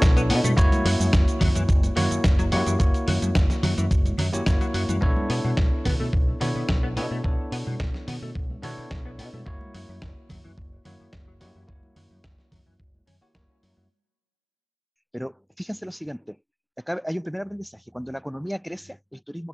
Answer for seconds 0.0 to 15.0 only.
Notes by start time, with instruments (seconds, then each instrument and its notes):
Already playing: tine electric piano B3 D4 E4 A4 C#5
0.02 fingered electric bass B1, kick, snare, closed hi-hat, cabasa
0.17 clean electric guitar B3, closed hi-hat, cabasa
0.30 fingered electric bass B2, clean electric guitar B3, open hi-hat
0.44 fingered electric bass B2, clean electric guitar A3, closed hi-hat, high conga, cabasa
0.57 fingered electric bass F#1, tine electric piano A#3 E4 F#4 C#5, kick, closed hi-hat, cabasa
0.72 closed hi-hat, high conga, cabasa
0.85 fingered electric bass F#2, clean electric guitar F#3, open hi-hat
1.00 fingered electric bass F#2, clean electric guitar F#2, high conga, cabasa
1.13 fingered electric bass F#1, kick, snare, closed hi-hat, cabasa
1.28 closed hi-hat, cabasa
1.41 fingered electric bass F#2, clean electric guitar F#3, kick, open hi-hat, low conga
1.55 fingered electric bass F#2, clean electric guitar E3, closed hi-hat, muted conga, cabasa
1.69 fingered electric bass F#1, kick, closed hi-hat, cabasa
1.83 closed hi-hat, muted conga, cabasa
1.96 fingered electric bass F#2, clean electric guitar F#3, tine electric piano A#3 E4 F#4 C#5, open hi-hat, low conga
2.11 clean electric guitar F#2, muted fingered electric bass stroke, closed hi-hat, cabasa
2.24 fingered electric bass F#1, kick, snare, closed hi-hat, cabasa
2.39 clean electric guitar F#3, closed hi-hat, cabasa
2.52 fingered electric bass F#2, clean electric guitar F#3, tine electric piano A#3 E4 F#4 G4 C#5, open hi-hat, muted conga
2.66 fingered electric bass F#2, clean electric guitar E3, closed hi-hat, cabasa
2.79 fingered electric bass F#1, tine electric piano A#3 E4 F#4 C#5, kick, closed hi-hat, cabasa
2.94 closed hi-hat, cabasa
3.08 fingered electric bass F#2, clean electric guitar F#3, open hi-hat, low conga
3.22 fingered electric bass F#2, clean electric guitar F#2, closed hi-hat, high conga, cabasa
3.35 fingered electric bass F#1, kick, snare, closed hi-hat, cabasa
3.50 snare, closed hi-hat, cabasa
3.63 fingered electric bass F#2, clean electric guitar F#3, open hi-hat, low conga
3.78 fingered electric bass F#2, clean electric guitar E3, closed hi-hat, muted conga, cabasa
3.91 fingered electric bass F#1, kick, closed hi-hat, cabasa
4.05 closed hi-hat, high conga, cabasa
4.18 fingered electric bass F#2, clean electric guitar F#3, open hi-hat, low conga
4.33 clean electric guitar F#2, tine electric piano A#3 E4 F#4 G4 C#5, muted fingered electric bass stroke, closed hi-hat, cabasa
4.46 fingered electric bass F#1, tine electric piano A#3 E4 F#4 C#5, kick, snare, closed hi-hat, cabasa
4.61 clean electric guitar F#3, closed hi-hat, cabasa
4.74 fingered electric bass F#2, clean electric guitar F#3, open hi-hat
4.89 fingered electric bass F#2, clean electric guitar E3, closed hi-hat, high conga, cabasa
5.01 fingered electric bass B1, tine electric piano B3 D4 E4 A4 C#5, kick
5.17 high conga
5.30 fingered electric bass B2, clean electric guitar B3, open hi-hat
5.44 fingered electric bass B2, clean electric guitar B2, high conga
5.57 fingered electric bass B1, kick, snare
5.85 fingered electric bass B2, clean electric guitar B3, kick, open hi-hat, low conga
6.00 fingered electric bass B2, clean electric guitar A3
6.13 fingered electric bass B1, kick
6.41 fingered electric bass B2, tine electric piano B3 D4 E4 A4 C#5, clean electric guitar B3, open hi-hat, low conga
6.55 clean electric guitar B2, muted fingered electric bass stroke
6.69 fingered electric bass B1, kick, snare
6.83 clean electric guitar B3
6.96 fingered electric bass B2, tine electric piano B3 D4 E4 A4 C#5, clean electric guitar B3, open hi-hat
7.11 fingered electric bass B2, clean electric guitar A3
7.24 fingered electric bass B1, tine electric piano B3 D4 E4 A4 C#5, kick
7.52 fingered electric bass B2, clean electric guitar B3, open hi-hat
7.66 fingered electric bass B2, clean electric guitar B2, high conga
7.80 fingered electric bass B1, kick, snare
7.94 snare
8.08 fingered electric bass B2, clean electric guitar B3, open hi-hat, low conga
8.22 fingered electric bass B2, clean electric guitar A3
8.35 fingered electric bass B1, kick
8.50 high conga
8.62 fingered electric bass B2, tine electric piano B3 D4 E4 A4 C#5, clean electric guitar B3, open hi-hat, low conga
8.78 clean electric guitar B2, muted fingered electric bass stroke
8.91 fingered electric bass B1, kick, snare
9.06 clean electric guitar B3
9.19 fingered electric bass B2, clean electric guitar B3, open hi-hat
9.33 fingered electric bass B2, clean electric guitar A3, high conga
9.46 fingered electric bass F#1, tine electric piano A#3 E4 F#4 C#5, kick
9.61 high conga
9.74 fingered electric bass F#2, clean electric guitar F#3, open hi-hat
9.89 fingered electric bass F#2, clean electric guitar F#2, high conga
10.02 fingered electric bass F#1, kick, snare
10.29 fingered electric bass F#2, clean electric guitar F#3, kick, open hi-hat, low conga
10.44 fingered electric bass F#2, clean electric guitar E3
10.58 fingered electric bass F#1, kick
10.85 fingered electric bass F#2, clean electric guitar F#3, tine electric piano A#3 E4 F#4 C#5, open hi-hat, low conga
11.00 clean electric guitar F#2
11.13 fingered electric bass F#1, kick, snare
11.28 clean electric guitar F#3
11.41 fingered electric bass F#2, clean electric guitar F#3, tine electric piano A#3 E4 F#4 G4 C#5, open hi-hat
11.55 fingered electric bass F#2, clean electric guitar E3
11.67 fingered electric bass F#1, tine electric piano A#3 E4 F#4 C#5, kick
11.83 high conga
11.96 fingered electric bass F#2, clean electric guitar F#3, open hi-hat, low conga
12.11 fingered electric bass F#2, clean electric guitar F#2, high conga
12.24 fingered electric bass F#1, kick, snare
12.39 snare
12.52 fingered electric bass F#2, clean electric guitar F#3, kick, open hi-hat, low conga
12.66 fingered electric bass F#2, clean electric guitar E3
12.80 fingered electric bass F#1, kick
12.94 high conga
13.07 fingered electric bass F#2, clean electric guitar C#4, open hi-hat, low conga
13.21 tine electric piano A#3 E4 F#4 G4 C#5, clean electric guitar F#4
13.35 fingered electric bass F#1, tine electric piano G3 A#3 E4 F#4 C#5, clean electric guitar A#3, kick, snare
13.50 clean electric guitar C#4
13.63 fingered electric bass F#2, clean electric guitar F#3, open hi-hat
13.77 fingered electric bass F#2, clean electric guitar F#3, high conga